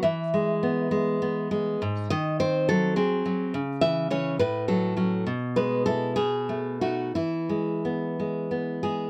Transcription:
\new Staff \with { instrumentName = "Nylon-string guitar" } { \time 6/8 \key e \major \tempo 4. = 68 << { e''2~ e''8 r8 | r8 dis''8 bis'8 a'8 gis'4 | r8 e''8 cis''8 b'8 a'4 | r8 b'8 a'8 gis'4 fis'8 |
e'2~ e'8 gis'8 | } \\ { e8 gis8 b8 gis8 b8 gis8 | gis,8 dis8 bis8 fis8 bis8 fis8 | cis8 e8 <e cis'>8 a,8 fis8 <fis cis'>8 | b,8 gis8 <gis e'>8 b,8 a8 <a dis'>8 |
e8 gis8 b8 gis8 b8 gis8 | } >> }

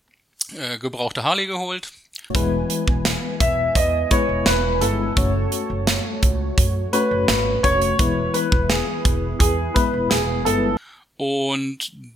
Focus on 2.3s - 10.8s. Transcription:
<<
  \new Staff \with { instrumentName = "Grand piano" } { \time 4/4 \key e \major \tempo 4 = 85 r4. e''8 dis''8 cis''8 b'8 a'8~ | a'4. r4 b'4 cis''8~ | cis''8 b'8 gis'4 gis'8 b'8 gis'8 a'8 | }
  \new Staff \with { instrumentName = "Analog polysynth" } { \time 4/4 \key e \major <b b' gis''>1 | <a fis' cis''>1 | <b e' b'>1 | }
  \new Staff \with { instrumentName = "FM electric piano" } { \time 4/4 \key e \major <e gis b e' b'>4. r4 <gis b e' b'>4 <gis b e' b'>8 | <a cis' fis' cis''>4. r4 <a cis' fis' cis''>4 <a cis' fis' cis''>8 | <e gis b e' b'>4. r4 <gis b e' b'>4 <gis b e' b'>8 | }
  \new Staff \with { instrumentName = "Upright bass" } { \clef bass \time 4/4 \key e \major e,,8 r16 e,,8 r16 e,,8 e,8 r16 e,,16 e,,8 g,,8 | fis,,8 r16 fis,,8 r16 cis,8 fis,8 r16 fis,,16 gis,,8 f,,8 | e,,8 r16 e,,8 r16 e,,8 e,8 r16 e,,16 e,,8 g,,8 | }
  \new DrumStaff \with { instrumentName = "Drums" } \drummode { \time 4/4 <hh bd>8 hh16 bd16 <hh sn>8 <hh bd>8 <hh bd>8 <hh bd>8 <hh sn>8 hh8 | <hh bd>8 hh8 <hh sn>8 <hh bd>8 <hh bd>8 hh8 <hh sn>8 <hh bd>16 hh16 | <hh bd>8 hh16 bd16 <hh sn>8 <hh bd>8 <hh bd>8 <hh bd>8 <hh sn>8 hh8 | }
>>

